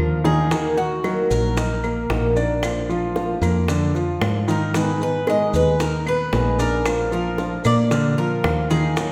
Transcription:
Already playing: F3 F4 A#4
0.00 D#2 A#3 D4 F4
0.24 D#3 A#3 D4 D#4 F4 G#4, low bongo
0.50 D#3 A#3 D#4 F#4 A#4, high bongo, maracas
0.77 D#4 F#4 A#4, maracas
1.04 D#3 F#3 A#3 D#4 F#4 A#4, high bongo, claves, maracas
1.30 A#1 D#4 F#4 A#4, maracas
1.57 D#4 D#5, muted nylon-string guitar stroke, high bongo, maracas
1.84 A#3 A#4, claves, maracas
2.10 A#1 D#3 A#3 D#4 F#4 A#4, high bongo, low bongo, maracas
2.36 D4 D#4 F#4 A#4 D5, maracas
2.63 F3 A#3 D4 F4, high bongo, claves, maracas
2.89 F3 A#3 D4 F4, maracas
3.15 F3 A#3 D4 F4, high bongo, maracas
3.41 F2 A#3 D4 F4 A#4, high bongo, claves, maracas
3.68 D3 D4, muted nylon-string guitar stroke, high bongo, maracas
3.95 F3 F4, high bongo, maracas
4.21 G#2 F3 A#3 D4 F4, high bongo, low bongo, claves, maracas
4.48 D#3 A#3 D4 D#4 F4 A#4, high bongo, maracas
4.74 D#3 G#3 B3 D#4 G#4 B4, high bongo, maracas
5.01 B3 D#4 G#4 B4, maracas
5.27 D#3 G#3 B3 D#4 G#4 D#5, high bongo, claves, maracas
5.53 D#2 B3 D#4 G#4 B4, maracas
5.80 D#4 A#4 D#5, muted nylon-string guitar stroke, high bongo, maracas
6.06 B3 B4, claves, maracas
6.32 A#1 D#3 G#3 B3 D#4 G#4, high bongo, low bongo, maracas
6.58 B3 D4 D#4 G#4 A#4 D5, maracas
6.85 F3 A#3 D4 F4, high bongo, claves, maracas
7.11 F3 A#3 D4 F4 A#4, maracas
7.38 F3 A#3 D4 F4, high bongo, maracas
7.65 A#2 A#3 D4 F4 A#4 D5, high bongo, claves, maracas
7.90 D3 D4 A#4, muted nylon-string guitar stroke, high bongo, maracas
8.18 F3 F4 A#4, high bongo, maracas
8.43 D#2 F3 A#3 D4 F4, high bongo, low bongo, claves, maracas
8.70 D#3 A#3 D4 D#4 F4 G#4, high bongo, maracas
8.96 D#3 F#3 A#3 D#4 F4, high bongo, maracas

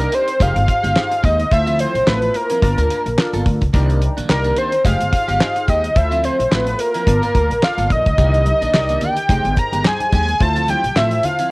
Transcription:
Already playing: D4 D#4 G4 A#4
0.00 D#4 A#4 D5, closed hi-hat
0.12 D#4 A#4 C5 D5, closed hi-hat
0.28 muted clean electric guitar stroke, closed hi-hat
0.40 F1 G#3 D#4 G4 G#4 A#4 F5, kick, closed hi-hat
0.47 C5
0.56 G1, muted clean electric guitar stroke, closed hi-hat
0.68 muted clean electric guitar stroke, kick, closed hi-hat
0.83 G1 G#3 D#4 G4, closed hi-hat
0.96 D#4 G4 G#4 C5, snare, clap
1.11 muted clean electric guitar stroke, closed hi-hat
1.23 D#2 G#3 D#4 G4 D#5, kick, closed hi-hat
1.39 muted clean electric guitar stroke, closed hi-hat
1.51 D2 E4 F4 A4 C5 E5, muted clean electric guitar stroke, kick, closed hi-hat
1.67 F3 C4 F4, closed hi-hat
1.79 F3 C4 E4 C5, closed hi-hat
1.95 A#1, muted clean electric guitar stroke, closed hi-hat
2.07 A1 F3 C4 E4 F4 A4 B4 C5, snare, clap
2.22 muted clean electric guitar stroke, closed hi-hat
2.34 A#4, muted clean electric guitar stroke, closed hi-hat
2.50 F3 C4 E4, closed hi-hat
2.62 G1 D4 F4 A#4 A5, muted clean electric guitar stroke, kick, closed hi-hat
2.78 D2 A#3 F4 A#4, closed hi-hat
2.90 A#3 F4 A#4, closed hi-hat
3.06 A#1, muted clean electric guitar stroke, closed hi-hat
3.18 D4 F4 A4 A#4, muted clean electric guitar stroke, snare, clap
3.33 G1 A#3 F4 A4, closed hi-hat
3.46 D2, muted clean electric guitar stroke, kick, closed hi-hat
3.61 C#2, muted clean electric guitar stroke, kick, closed hi-hat
3.73 C2 D#3 A#3 D4 D#4 G4 A#4, kick, closed hi-hat
3.90 closed hi-hat
4.01 muted clean electric guitar stroke, closed hi-hat
4.17 A#1 D#3 A#3 D4, closed hi-hat
4.29 C2 D4 D#4 G4 A#4, muted clean electric guitar stroke, snare, clap
4.44 D#3 A#3 D4, closed hi-hat
4.56 D#3 A#3 D4 C5, closed hi-hat
4.72 muted clean electric guitar stroke, closed hi-hat
4.84 F1 G#3 D#4 G4 G#4 C5 F5, kick, closed hi-hat
5.00 G1, muted clean electric guitar stroke, closed hi-hat
5.12 muted clean electric guitar stroke, kick, closed hi-hat
5.28 G1 G#3 D#4 G4, closed hi-hat
5.40 D#4 G4 G#4 C5, snare, clap
5.56 muted clean electric guitar stroke, closed hi-hat
5.68 D#2 G#3 D#4 G4 D#5, kick, closed hi-hat
5.84 muted clean electric guitar stroke, closed hi-hat
5.95 D2 E4 F4 A4 C5 E5, muted clean electric guitar stroke, kick, closed hi-hat
6.11 F3 C4 F4, closed hi-hat
6.23 F3 C4 E4 C5, closed hi-hat
6.39 A#1, muted clean electric guitar stroke, closed hi-hat
6.51 A1 F3 C4 E4 F4 A4 B4 C5, snare, clap
6.67 muted clean electric guitar stroke, closed hi-hat
6.79 A#4, muted clean electric guitar stroke, closed hi-hat
6.94 F3 C4 E4, closed hi-hat
7.06 G1 F4 A#4 D5 A5, muted clean electric guitar stroke, kick, closed hi-hat
7.22 A#3 F4 A#4, closed hi-hat
7.35 D2 A#3 F4 A#4, kick, closed hi-hat
7.50 A#1, muted clean electric guitar stroke, closed hi-hat
7.62 F4 A4 A#4 D5 F5, muted clean electric guitar stroke, snare, clap
7.78 G1 A#3 F4 A4, closed hi-hat
7.90 A#1 D#5, muted clean electric guitar stroke, kick, closed hi-hat
8.06 C#2, muted clean electric guitar stroke, kick, closed hi-hat
8.18 C2 D#3 A#3 D4 D#4 G4 A#4 D#5, kick, closed hi-hat, low conga
8.34 closed hi-hat
8.46 muted clean electric guitar stroke, closed hi-hat, high conga
8.61 A#1 D#3 A#3 D4, closed hi-hat
8.73 C2 D#4 G4 A#4 D5, snare, clap, muted conga
8.89 D#3 A#3 D4, closed hi-hat
9.01 D#3 A#3 D4 G5, closed hi-hat, low conga
9.17 muted clean electric guitar stroke, closed hi-hat
9.29 F1 G#3 D#4 G4 G#4 C5, kick, closed hi-hat, muted conga
9.45 G1, muted clean electric guitar stroke, closed hi-hat
9.56 A#5, muted clean electric guitar stroke, kick, closed hi-hat, muted conga
9.72 G1 G#3 D#4 G4, closed hi-hat
9.84 D#4 G4 G#4 C5 G#5, muted clean electric guitar stroke, snare, clap, muted conga, high conga
10.00 muted clean electric guitar stroke, closed hi-hat, high conga
10.12 D#2 G#3 D#4 G4 G#5, kick, closed hi-hat, high conga
10.28 muted clean electric guitar stroke, closed hi-hat
10.40 D2 E4 F4 A4 C5 A5, muted clean electric guitar stroke, kick, closed hi-hat, muted conga, low conga
10.56 F3 C4 F4, closed hi-hat
10.68 F3 C4 E4 G5, closed hi-hat, high conga
10.84 A#1, muted clean electric guitar stroke, closed hi-hat
10.96 A1 F3 C4 E4 F4 A4 C5 E5, snare, clap
11.11 muted clean electric guitar stroke, closed hi-hat
11.23 F5, muted clean electric guitar stroke, closed hi-hat, low conga
11.39 F3 C4 E4, closed hi-hat

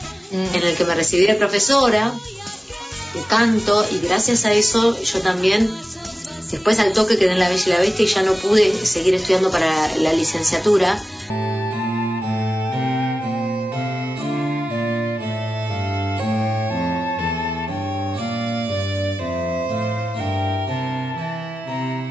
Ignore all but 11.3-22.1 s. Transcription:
Already playing: A2 F4 G4 C5 A5
11.71 A#2 F4
12.22 A2 A4 G5
12.72 C3 A#4
13.22 A#2 C5
13.71 C3 A4 F5
14.16 A3 F4 D5
14.20 D3 F4 F5
14.70 A#2 D5
15.20 A2 A4 E5
15.69 G2 F5
16.17 A2 E4 C#5 G5
16.21 A2
16.70 F2 A5
17.19 E2 A4
17.68 G2 C#5 G5
18.14 A#3 D4 D5
18.18 A#2 F5
18.69 G2 D5
19.19 F2 C5 E5
19.69 A2 F5
20.14 G2 A#3 E4 A#4
20.19 G2 G5
20.68 C3 A5
21.17 E3 E4
21.67 C3 A#5

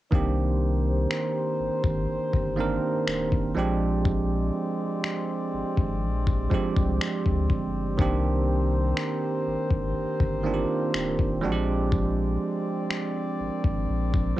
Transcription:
0.10 C2 D#3 A#3 C4 D4 G4 A#4 C5, kick
0.15 G4
1.11 finger snap
1.60 G#1
1.84 G#1, kick
2.09 G1
2.34 G1, kick
2.56 D#3 A#3 C4 D4
2.61 A#4
3.08 D#1, finger snap
3.32 kick
3.55 A#1 F3 G#3 C4 D4 G4 D5
3.59 G4
4.05 kick
5.04 finger snap
5.54 G#1
5.77 G#1, kick
6.03 A#1
6.27 kick
6.50 F3 G#3 C4 D4, kick
6.54 G4
6.76 C2, kick
7.01 finger snap
7.26 D2, kick
7.50 G1, kick
7.97 C2 D#3 A#3 C4 D4 A#4 C5, kick
8.02 G4
8.97 finger snap
9.47 G#1
9.71 G#1, kick
9.96 G1
10.20 G1, kick
10.43 D#3 A#3 C4 D4
10.47 F4
10.54 G4
10.94 D#1, finger snap
11.19 kick
11.41 A#1 F3 G#3 C4 D4 D5
11.45 F#4
11.52 G4
11.92 kick
12.91 finger snap
13.40 G#1 A#4
13.64 G#1, kick
13.90 A#1
14.14 kick

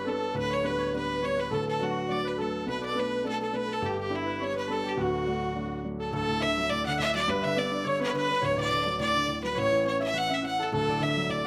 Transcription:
Already playing: G1 G2 E4 G4 B4 C#5
0.04 G3 B3 D4 A4
0.09 A4
0.34 D1 D2 B4
0.50 C#5
0.63 G3 B3 D4 B4
0.77 C#5
0.93 G3 B3 D4 B4
1.22 G3 B3 D4 C#5
1.37 B4
1.50 D1 D2 A4
1.54 A4
1.66 A4
1.80 F#3 A3 D4 F#4
2.08 F#3 A3 D4 D5
2.24 B4
2.37 F#3 A3 D4 A4
2.66 B1 B2 B4
2.82 D5
2.90 A4
2.95 A3 B3 D4 B4
2.99 B4
3.24 A3 B3 D4 A4
3.40 A4
3.52 A3 B3 D4 B4
3.68 A4
3.73 A4
3.82 G1 G2 G4
3.97 G4
4.10 G3 B3 D4 E4
4.15 E4
4.26 B4
4.39 G3 B3 D4 C#5
4.53 B4
4.58 B4
4.67 G3 B3 D4 A4
4.72 A4
4.84 G4
4.89 G4
4.97 D1 D2 F#4
5.01 F#4
5.26 F#3 A3 D4
5.55 F#3 A3 D4
5.84 F#3 A3 D4
5.98 A4
6.11 D1 D2 A4
6.28 A2
6.40 D3 E5
6.57 F#3
6.69 A2 D5
6.84 D3 F#5
6.98 A2 E5
7.12 F#3 D5
7.28 G1 G2 B4
7.42 D3 E5
7.56 B3 D5
7.72 D4
7.84 D3 C#5
7.99 B3 B4
8.12 D3 B4
8.16 B4
8.28 D4 B4
8.41 D1 D2 C#5
8.56 A2 D5
8.60 D5
8.70 D3
8.86 F#3
8.98 A2 D5
9.14 D3
9.28 A2
9.42 F#3 B4
9.55 A1 A2 C#5
9.72 E3
9.85 C#4 C#5
10.00 E4 E5
10.14 E3 F#5
10.18 F#5
10.29 C#4 E5
10.34 E5
10.42 E3 F#5
10.59 E4 A4
10.71 D1 D2 A4
10.88 A2 D5
11.00 D3 E5
11.16 F#3
11.29 A2 D5

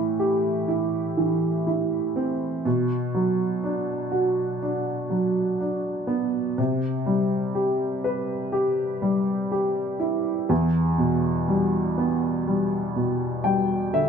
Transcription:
Already playing: A2 E3 E4
0.20 G4
0.68 E4
1.17 E3
1.67 E4
2.16 C4
2.65 B2
3.14 F#3
3.64 D4
4.11 F#4
4.62 D4
5.10 F#3
5.61 D4
6.07 B3
6.58 C3
7.06 G3
7.55 G4
8.04 B4
8.52 G4
9.02 G3
9.52 G4
10.00 E4
10.49 E2
10.98 B2
11.48 G3
11.98 B3
12.47 G3
12.96 B2
13.44 G3 G5
13.93 D3 E5

